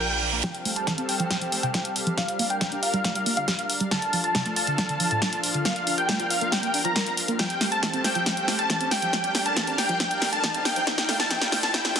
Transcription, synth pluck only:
0.00 0.07 A#4 medium
0.33 0.36 A#3 medium
0.44 0.51 F3 medium
0.65 0.70 A3 medium
0.87 0.94 E3 medium
0.98 1.03 C4 medium
1.20 1.23 F3 medium
1.31 1.38 G3 medium
1.41 1.46 F3 medium
1.52 1.57 A3 medium
1.63 1.70 C3 medium
1.74 1.81 F4 medium
2.07 2.09 F3 medium
2.17 2.25 G3 medium
2.39 2.44 A#3 medium
2.61 2.68 F3 medium
2.72 2.77 D4 medium
2.94 2.96 G3 medium
3.05 3.12 A3 medium
3.15 3.20 G3 medium
3.26 3.31 A#3 medium
3.37 3.44 D3 medium
3.48 3.55 G4 medium
3.81 3.83 G3 medium
3.92 3.99 D3 medium
4.13 4.18 F3 medium
4.35 4.42 C3 medium
4.46 4.51 A3 medium
4.67 4.70 D3 medium
4.78 4.86 E3 medium
4.89 4.94 D3 medium
5.00 5.05 F3 medium
5.11 5.18 A2 medium
5.22 5.29 D4 medium
5.55 5.57 D3 medium
5.65 5.72 A#3 medium
5.87 5.92 D4 medium
6.09 6.16 A3 medium
6.20 6.24 F4 medium
6.41 6.44 A#3 medium
6.52 6.59 C4 medium
6.63 6.68 A#3 medium
6.74 6.79 D4 medium
6.85 6.92 F3 medium
6.96 7.03 A#4 medium
7.28 7.31 A#3 medium
7.39 7.46 F3 medium
7.61 7.66 A3 medium
7.83 7.90 E3 medium
7.94 7.98 C4 medium
8.15 8.18 F3 medium
8.26 8.33 F3 medium
8.48 8.53 A3 medium
8.70 8.77 E3 medium
8.81 8.85 C4 medium
9.02 9.05 F3 medium
9.13 9.20 F3 medium
9.35 9.40 A3 medium
9.57 9.64 E3 medium
9.68 9.72 C4 medium
9.89 9.92 F3 medium
10.00 10.07 F3 medium
10.22 10.27 A3 medium
10.44 10.51 E3 medium
10.54 10.59 C4 medium
10.76 10.79 F3 medium
10.87 10.94 F3 medium
11.09 11.14 A3 medium
11.31 11.38 F3 medium
11.52 11.57 A3 medium
11.74 11.81 F3 medium
11.96 11.99 A3 medium

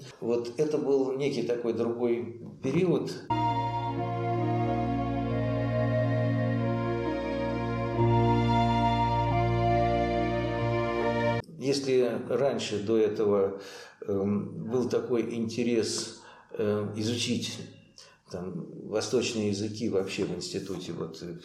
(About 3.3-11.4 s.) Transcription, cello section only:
3.30 3.53 D#4 soft
3.53 3.97 C#4 soft
3.97 4.41 F4 soft
4.41 4.85 D#4 soft
4.86 6.61 C#4 soft
6.62 7.05 F4 soft
7.06 7.52 D#4 soft
7.53 7.98 F4 medium
7.99 9.31 D4 medium
9.31 9.74 F4 medium
9.74 10.17 D4 medium
10.17 10.59 D#4 medium
10.60 11.03 F4 medium
11.03 11.40 A#4 medium

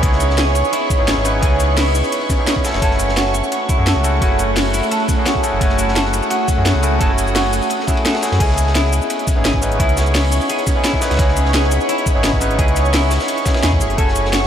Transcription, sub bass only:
0.03 0.63 C#2 loud
0.99 1.15 G#1 medium
1.17 1.41 G#1 medium
1.42 2.02 C#2 loud
2.74 2.81 F#1 loud
2.82 3.42 F#1 loud
3.79 3.94 F#2 medium
3.96 4.20 C#2 medium
4.22 4.82 F#1 loud
5.53 5.60 F#1 loud
5.61 6.21 F#1 loud
6.58 6.73 F#2 medium
6.75 6.99 C#2 medium
7.01 7.61 F#1 loud
8.32 8.39 F#2 loud
8.40 9.00 C#2 loud
9.37 9.52 G#1 medium
9.54 9.78 G#1 medium
9.80 10.40 C#2 loud
11.11 11.18 C#2 loud
11.19 11.79 C#2 loud
12.16 12.31 G#1 medium
12.33 12.57 G#1 medium
12.59 13.19 C#2 loud
13.63 13.82 E2 loud
13.81 13.97 F#1 medium
13.98 14.47 F#1 loud

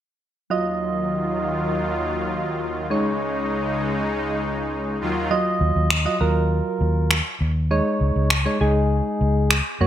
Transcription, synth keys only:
0.50 2.86 F#3 medium
0.50 2.87 F4 medium
0.50 2.87 D#5 medium
2.90 4.97 G#3 medium
2.90 4.97 D#4 medium
2.90 4.97 C#5 medium
5.31 5.89 F#3 medium
5.31 5.89 F4 medium
5.31 5.89 D#5 medium
6.05 6.17 F#3 medium
6.05 6.17 F4 medium
6.05 6.17 D#5 medium
6.20 7.13 F#3 medium
6.20 7.13 F4 medium
6.20 7.13 A#4 medium
7.71 8.29 G#3 medium
7.71 8.29 D#4 medium
7.71 8.29 C#5 medium
8.45 8.57 G#3 medium
8.45 8.57 D#4 medium
8.45 8.58 C#5 medium
8.61 9.53 G#3 medium
8.61 9.53 D#4 medium
8.61 9.54 G#4 medium
9.81 9.87 A#3 medium
9.81 9.87 F#4 medium
9.81 9.87 C#5 medium

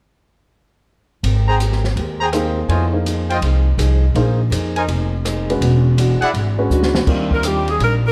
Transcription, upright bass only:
1.23 1.93 G#1 medium
1.96 2.66 D#2 medium
2.68 3.39 F2 medium
3.42 3.76 C2 medium
3.78 4.12 C2 medium
4.15 4.49 A#1 medium
4.51 4.85 F2 medium
4.88 5.58 F1 medium
5.61 6.18 E1 medium
6.21 muted upright bass stroke soft
6.34 6.68 G#1 medium
6.70 7.04 D2 medium
7.07 7.76 D#2 medium
7.79 8.11 A#1 medium

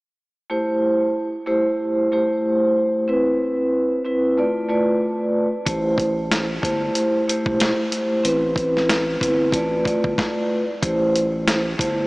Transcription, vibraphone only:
0.50 1.26 A3 medium
0.50 1.26 E4 medium
0.50 1.26 G4 medium
0.50 1.27 C5 loud
1.46 2.07 A3 medium
1.46 2.07 E4 medium
1.46 2.07 G4 medium
1.46 2.08 C5 loud
2.12 3.02 A3 medium
2.12 3.02 E4 medium
2.12 3.03 G4 medium
2.12 3.03 C5 loud
3.08 3.99 C4 medium
3.08 3.99 E4 medium
3.08 3.99 B4 medium
4.05 4.37 C4 medium
4.05 4.37 E4 medium
4.05 4.37 B4 medium
4.38 4.68 A3 medium
4.38 4.68 F4 medium
4.38 4.68 B4 medium
4.38 4.68 D5 medium
4.69 5.45 A3 medium
4.69 5.45 F4 medium
4.69 5.46 B4 medium
4.69 5.46 D5 loud
5.66 6.42 A3 medium
5.66 6.42 E4 medium
5.66 6.42 G4 medium
5.66 6.42 C5 loud
6.62 7.23 A3 medium
6.62 7.23 E4 medium
6.62 7.23 G4 medium
6.62 7.24 C5 loud
7.28 8.18 A3 medium
7.28 8.18 E4 medium
7.28 8.19 G4 medium
7.28 8.19 C5 loud
8.23 9.14 C4 medium
8.23 9.15 E4 medium
8.23 9.15 B4 loud
9.20 9.53 C4 medium
9.20 9.53 E4 medium
9.20 9.53 B4 medium
9.53 9.83 A3 medium
9.53 9.84 F4 medium
9.53 9.84 B4 medium
9.53 9.84 D5 medium
9.84 10.61 A3 medium
9.84 10.61 F4 medium
9.84 10.61 B4 medium
9.84 10.62 D5 loud
10.82 11.58 A3 medium
10.82 11.58 E4 medium
10.82 11.58 G4 medium
10.82 11.59 C5 loud
11.78 12.06 A3 medium
11.78 12.06 E4 medium
11.78 12.06 G4 medium
11.78 12.06 C5 loud

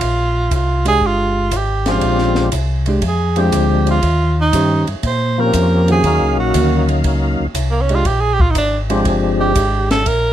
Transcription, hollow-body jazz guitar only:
0.85 1.48 G#3 medium
0.85 1.49 D4 medium
0.85 1.49 G4 medium
2.87 3.01 G#3 medium
2.87 3.02 D4 medium
2.87 3.02 G4 medium
3.38 4.00 G#3 medium
3.38 4.00 D4 medium
3.38 4.00 G4 medium
4.54 4.85 D#3 medium
4.54 4.85 C#4 medium
4.54 4.85 G4 medium
4.54 4.85 C5 medium
5.89 6.03 D#3 medium
5.89 6.03 A#3 medium
5.89 6.03 C#4 medium
5.89 6.03 F#4 medium
6.55 6.86 D#3 medium
6.55 6.86 A#3 medium
6.55 6.86 C#4 medium
6.55 6.87 F#4 medium
7.90 8.04 G#3 medium
7.90 8.05 D4 medium
7.90 8.05 G4 medium
8.90 9.05 G#3 medium
8.90 9.05 D4 medium
8.90 9.05 G4 medium
9.40 10.04 G#3 medium
9.40 10.04 D4 medium
9.40 10.04 G4 medium

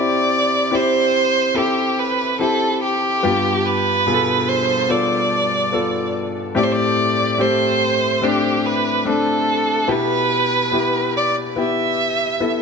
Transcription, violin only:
0.00 0.76 D5 medium
0.75 1.59 C5 medium
1.57 2.00 G4 medium
1.99 2.40 B4 medium
2.41 2.79 A4 medium
2.83 3.67 G4 medium
3.66 4.50 B4 medium
4.49 4.91 C5 medium
4.90 6.15 D5 medium
6.57 6.65 D5 medium
6.64 6.73 C5 medium
6.72 7.43 D5 medium
7.41 8.25 C5 medium
8.24 8.68 G4 medium
8.66 9.07 B4 medium
9.08 9.93 A4 medium
9.92 11.16 B4 medium
11.17 11.35 D5 medium
11.58 12.61 E5 medium

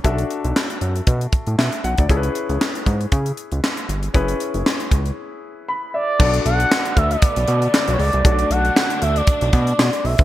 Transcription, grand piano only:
0.04 2.05 D4 medium
0.04 2.05 F#4 medium
0.04 2.06 A4 medium
0.04 1.56 E5 medium
1.58 1.83 E5 medium
1.84 1.98 F#5 medium
1.98 2.23 D5 medium
2.09 4.10 C#4 medium
2.09 4.11 E4 medium
2.09 4.11 G#4 medium
2.09 2.17 A4 medium
2.17 4.14 B4 medium
4.14 6.15 C#4 medium
4.14 6.16 E4 medium
4.14 6.16 G#4 medium
4.14 6.16 B4 medium
5.68 5.92 B5 medium
5.94 6.18 E5 medium
6.19 8.21 D4 medium
6.19 8.21 F#4 medium
6.19 8.21 A4 medium
6.19 8.21 D5 medium
8.24 10.24 D4 medium
8.24 10.24 F#4 medium
8.24 10.24 A4 medium
8.24 8.32 C#5 medium
8.32 10.24 D5 medium

